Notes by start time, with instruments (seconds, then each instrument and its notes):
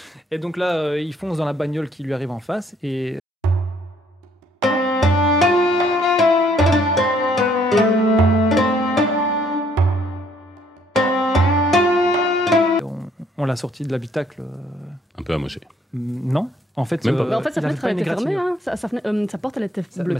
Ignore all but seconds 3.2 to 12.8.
3.44 darbuka dum
4.23 darbuka ka
4.42 darbuka ka
4.62 kamancheh C4, oud C4, darbuka tek
4.70 kamancheh D4
4.76 kamancheh C4
4.82 darbuka ka
5.02 kamancheh D4, oud D4, darbuka dum
5.21 darbuka ka
5.40 oud F4, kamancheh F4, darbuka ka
5.80 darbuka tek
6.00 kamancheh F4, darbuka ka
6.19 oud E4, kamancheh E4
6.59 oud D4, kamancheh D4, darbuka dum
6.66 oud E4
6.72 oud D4, kamancheh D4
6.94 oud C4, kamancheh D4
7.01 kamancheh C4
7.37 oud B3, kamancheh B3, darbuka ka
7.48 kamancheh C4
7.55 kamancheh B3
7.59 darbuka ka
7.72 oud G#3
7.77 oud A3, kamancheh A3
7.99 darbuka ka
8.19 darbuka dum
8.39 darbuka ka
8.51 oud D4
8.57 oud C4, kamancheh C4, darbuka ka
8.97 oud D4, kamancheh D4, darbuka tek
9.18 darbuka ka
9.77 darbuka dum
10.57 darbuka ka
10.77 darbuka ka
10.96 kamancheh C4, oud C4, darbuka tek
11.03 kamancheh B3
11.09 kamancheh C4
11.15 darbuka ka
11.34 kamancheh D4, oud D4, darbuka dum
11.56 darbuka ka
11.73 oud F4, kamancheh F4
12.14 darbuka tek
12.34 darbuka ka
12.47 oud F4
12.52 oud E4, kamancheh E4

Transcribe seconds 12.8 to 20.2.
on, on l'a sorti de l'habitacle. euh, Un peu amoché. non? En fait, euh, en fait, sa fenêtre, elle était fermée. Hein. Sa, sa fenêtre- euh, sa porte, elle était mais bloquée.